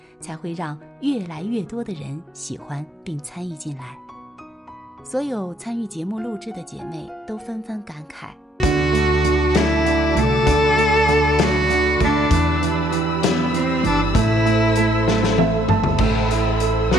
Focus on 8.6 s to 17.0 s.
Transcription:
Already playing: cello F#4
8.63 upright bass D2, grand piano D3, string section F#4 D5 A5 D6, kick, closed hi-hat
8.93 grand piano A3, closed hi-hat
9.24 grand piano D3, closed hi-hat
9.55 grand piano A3, cello E4, snare, closed hi-hat
9.86 grand piano D3, closed hi-hat
10.15 upright bass C2, grand piano A3, cello A4, closed hi-hat
10.46 upright bass D2, grand piano D3, string section B5, kick, closed hi-hat
10.76 grand piano A3, closed hi-hat
11.08 grand piano D3, closed hi-hat
11.38 grand piano A3, snare, closed hi-hat
11.43 cello F#4
11.70 grand piano D3, closed hi-hat
12.00 upright bass D2, grand piano A3, cello D4, kick, closed hi-hat
12.31 upright bass E2, grand piano E3, string section G4 E6, kick, closed hi-hat
12.62 grand piano E3, closed hi-hat
12.91 grand piano E3, closed hi-hat
13.22 grand piano E3, cello B3, snare, closed hi-hat
13.52 grand piano E3, cello C4, closed hi-hat
13.84 upright bass G1, grand piano E3, cello D4, closed hi-hat
14.14 upright bass A1, grand piano A3, cello E4, string section A4 C5, kick, closed hi-hat
14.45 grand piano A3, closed hi-hat
14.75 grand piano A3, closed hi-hat
15.08 grand piano A3, snare
15.24 snare
15.38 grand piano A3 E5, high tom
15.68 upright bass G1, grand piano A3 A5, mid tom
15.84 floor tom
15.98 upright bass A1, grand piano A3, string section A4 C5 B5 E6, kick, crash
16.31 grand piano E4, closed hi-hat
16.60 grand piano A4, closed hi-hat
16.90 upright bass B1, grand piano B3, string section F#4 B4 A5 D#6, cello F#4, snare

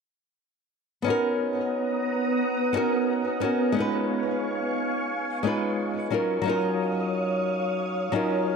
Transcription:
1.02 nylon-string guitar B3 C#4
1.06 string machine B3 F#5 A#5 D#6, nylon-string guitar D#4 F#4 A#4
2.73 nylon-string guitar B3 C#4 D#4 F#4
2.77 nylon-string guitar A#4
3.40 nylon-string guitar B3 C#4 D#4 F#4
3.44 nylon-string guitar A#4
3.72 nylon-string guitar G#3 C#4, string machine F5 G#5 C#6
3.76 nylon-string guitar D#4 F4 B4
5.43 nylon-string guitar G#3 C#4 D#4 F4
5.47 nylon-string guitar B4
6.10 nylon-string guitar F#3 C#4 D#4 F4 A#4, string machine C#5 F5 D#6
6.42 nylon-string guitar F#3 C#4 D#4
6.48 nylon-string guitar F4 A#4
8.12 nylon-string guitar F#3 C#4 D#4 F4 A#4

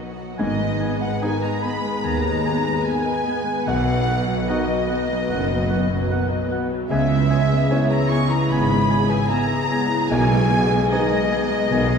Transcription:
Already playing: cello section B2, harp B2 F#3 B3 D#4, grand piano F#3 D#4 F#4, viola section F#3, violin section F#4 F#5
0.00 viola section B3
0.38 double bass section G#1, grand piano G#2, harp G#2, cello section G#2, viola section D#3 B4, french horn section B3 G#4, clarinet B3, violin section D#5, flute D#5, oboe G#5
0.60 viola section G#3, harp B3
0.80 clarinet B3, viola section B3, harp D#4, oboe G#5
1.00 viola section G#3, harp B4, violin section F#5, flute F#5
1.21 viola section D#3, grand piano B3 D#4 G#4, clarinet B3, violin section G#5, flute G#5, harp G#5, oboe G#5
1.42 viola section G#3, harp D#5, violin section A#5, flute A#5
1.62 viola section B3, clarinet B3, harp G#4, oboe G#5, flute B5, violin section B5
1.82 viola section G#3, harp B3
2.03 double bass section D#2, cello section D#2, harp D#3, viola section D#3, clarinet B3, oboe G#5, flute A#5, violin section A#5
2.23 viola section G#3, harp B3
2.44 viola section B3, clarinet B3, harp D#4, oboe G#5
2.64 viola section G#3, harp B4
2.84 viola section D#3, clarinet B3, harp G#5, violin section G#5, flute G#5, oboe G#5
3.05 viola section G#3, harp D#5
3.25 clarinet B3, viola section B3, harp G#4, oboe G#5
3.45 viola section G#3, harp B3
3.66 double bass section B1, grand piano B1, harp B2, cello section B2, viola section D#3, clarinet B3, french horn section F#4, violin section F#5, flute F#5, oboe F#5
3.87 viola section F#3, harp B3
4.07 viola section B3, clarinet B3, harp D#4, oboe F#5
4.28 viola section F#3, harp B4
4.47 viola section D#3, grand piano B3 D#4 F#4, clarinet B3, flute D#5, violin section D#5, harp F#5, oboe F#5
4.68 viola section F#3, harp D#5
4.89 viola section B3, clarinet B3, harp F#4, oboe F#5
5.10 viola section F#3, harp B3
5.29 double bass section F#1, cello section F#2, viola section D#3, harp F#3, clarinet B3, oboe F#5
5.50 viola section F#3, harp B3
5.69 viola section B3, clarinet B3, harp D#4, oboe F#5
5.88 viola section F#3, harp B4
6.09 viola section D#3, clarinet B3, harp F#5, oboe F#5
6.29 viola section F#3, harp D#5
6.48 viola section B3, clarinet B3, harp F#4, oboe F#5
6.70 viola section F#3, harp B3
6.89 double bass section C#2, grand piano C#2, harp C#3, viola section C#3 G#4, cello section C#3, french horn section B3 G#4, clarinet B3, violin section E5, flute E5, oboe G#5
7.09 viola section E3, harp B3
7.30 viola section G#3, clarinet B3, harp C#4, oboe G#5
7.51 viola section B3, harp B4
7.70 viola section G#3, grand piano B3 C#4 E4, clarinet B3, harp E5, oboe G#5
7.90 viola section E3, harp C#5, flute A#5, violin section A#5
8.09 viola section C#3, clarinet B3, harp E4, oboe G#5, flute C#6, violin section C#6
8.30 viola section E3, harp B3, violin section A#5, flute A#5
8.48 double bass section G#1, cello section G#2, viola section G#3, harp G#3, clarinet B3, oboe G#5, flute B5, violin section B5
8.69 harp B3, viola section B3
8.88 viola section G#3, harp C#4, oboe G#5
8.92 clarinet B3
9.08 viola section E3, harp B4, violin section G#5, flute G#5
9.28 viola section C#3, clarinet B3, harp E5, oboe G#5, flute A#5, violin section A#5
9.49 viola section E3, harp C#5
9.69 viola section G#3, clarinet B3, harp E4, oboe G#5
9.89 harp B3, viola section B3
10.09 double bass section B1, grand piano B1, harp B2, cello section B2, viola section D#3, clarinet B3, flute G#5, violin section G#5, oboe G#5
10.29 viola section G#3, harp B3
10.49 viola section B3, clarinet B3, harp D#4, oboe G#5
10.70 viola section G#3, harp B4
10.90 viola section D#3, grand piano B3 D#4 G#4, clarinet B3, flute D#5, violin section D#5, harp G#5, oboe G#5
11.10 viola section G#3, harp D#5
11.30 viola section B3, clarinet B3, harp G#4, oboe G#5
11.50 viola section G#3, harp B3
11.69 double bass section B1, harp B2, cello section B2, viola section D#3, clarinet B3, oboe G#5
11.89 harp G#3, viola section G#3

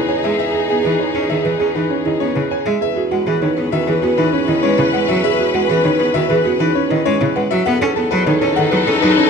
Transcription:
Already playing: bassoon E2, string section D#4 G#4, marimba E4, grand piano B4
0.09 marimba C#5, grand piano G#5
0.17 alto flute G#4
0.23 cello G#3, marimba G#4, grand piano E5
0.39 marimba B4, grand piano E5
0.47 alto flute G#4
0.54 marimba G#4, grand piano G#4
0.69 cello B3, marimba G#4, grand piano G#5
0.79 alto flute G#4
0.84 cello E3, marimba B4, grand piano B4
0.99 marimba D#4, grand piano C#5
1.10 alto flute G#4, marimba C#5
1.15 cello C#4, grand piano G#4
1.29 cello D#3, marimba G#4, grand piano E5
1.42 cello E3, alto flute G#4, marimba B4, grand piano B4
1.60 cello C#4, marimba G#4, grand piano G#4
1.73 cello E3, marimba D#4, alto flute G#4, grand piano B4
1.90 marimba C#4, grand piano C#5
2.04 cello D#3, marimba E4, alto flute G#4, grand piano D#5
2.20 cello B3, marimba C#4, grand piano C#5
2.35 cello C#3, marimba E4, alto flute G#4, grand piano B4
2.51 marimba C#5, grand piano G#5
2.66 cello G#3, marimba G#4, grand piano E5
2.81 bassoon E2, string section C#4 B4, marimba G#4, alto flute B4, grand piano E5
2.96 marimba F#4, grand piano G#4
3.11 cello G#3, marimba F#4, alto flute B4, grand piano F#5
3.26 cello E3, marimba G#4, grand piano B4
3.42 cello D#3, marimba D#4, alto flute B4, grand piano C#5
3.57 cello B3, grand piano G#4, marimba B4
3.72 cello D#3, marimba F#4, alto flute B4, grand piano E5
3.87 cello E3, marimba G#4, grand piano B4
4.02 cello B3, marimba F#4, grand piano G#4
4.07 alto flute B4
4.18 cello E3, marimba D#4, grand piano B4
4.33 marimba C#4, grand piano C#5
4.38 alto flute B4
4.48 cello D#3, marimba E4, grand piano D#5
4.63 cello G#3, marimba C#4, grand piano C#5
4.69 alto flute B4
4.78 cello C#3, marimba E4, grand piano B4
4.93 cello G#3, marimba B4, grand piano F#5
5.00 alto flute B4
5.08 cello F#3, marimba F#4, grand piano E5
5.24 marimba G#4, grand piano E5
5.31 alto flute B4
5.39 marimba F#4, grand piano G#4
5.54 cello G#3, marimba F#4, grand piano F#5
5.62 alto flute B4
5.69 cello E3, marimba G#4, grand piano B4
5.84 cello D#3, marimba D#4, grand piano C#5
5.94 alto flute B4
5.99 cello B3, grand piano G#4, marimba B4
6.14 cello D#3, marimba F#4, grand piano E5
6.26 cello E3, alto flute B4, grand piano B4
6.30 marimba G#4
6.45 cello B3, marimba F#4, grand piano G#4
6.57 cello E3, marimba D#4, alto flute B4, grand piano B4
6.75 marimba C#4, grand piano C#5
6.88 cello D#3, marimba E4, alto flute B4, grand piano D#5
7.06 cello G#3, marimba C#4, grand piano C#5
7.19 cello C#3, marimba E4, alto flute B4, grand piano B4
7.36 cello G#3, marimba B4, grand piano F#5
7.51 cello F#3, marimba F#4, grand piano E5
7.66 bassoon E2, cello B3, string section D#4 A4, alto flute A4, marimba B4, grand piano F#5
7.81 cello C#4, grand piano A4, marimba A4
7.96 cello B3, marimba A4, alto flute A4, grand piano A5
8.11 cello F#3, grand piano B4, marimba B4
8.26 cello D#3, marimba D#4, alto flute A4, grand piano C#5
8.41 cello C#4, grand piano A4, marimba C#5
8.56 cello D#3, marimba A4, alto flute A4, grand piano F#5
8.71 cello F#3, grand piano B4, marimba B4
8.87 cello C#4, grand piano A4, marimba A4, alto flute A4
9.02 cello F#3, marimba D#4, grand piano B4
9.16 marimba C#4, grand piano C#5
9.22 alto flute A4

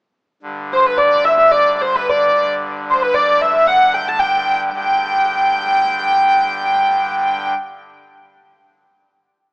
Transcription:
0.43 pipe organ G2 D3
0.73 hurdy-gurdy C5
0.80 hurdy-gurdy C5
0.86 hurdy-gurdy B4
0.98 hurdy-gurdy D5
1.24 hurdy-gurdy E5
1.37 hurdy-gurdy E5
1.52 hurdy-gurdy D5
1.76 hurdy-gurdy D5
1.81 hurdy-gurdy C5
1.96 hurdy-gurdy B4
2.10 hurdy-gurdy D5
2.90 hurdy-gurdy C5
3.02 hurdy-gurdy B4
3.14 hurdy-gurdy D5
3.41 hurdy-gurdy E5
3.54 hurdy-gurdy E5
3.67 hurdy-gurdy F#5
3.94 hurdy-gurdy G5
4.08 hurdy-gurdy A5
4.20 hurdy-gurdy G5
4.73 pipe organ G2 D3, hurdy-gurdy G5

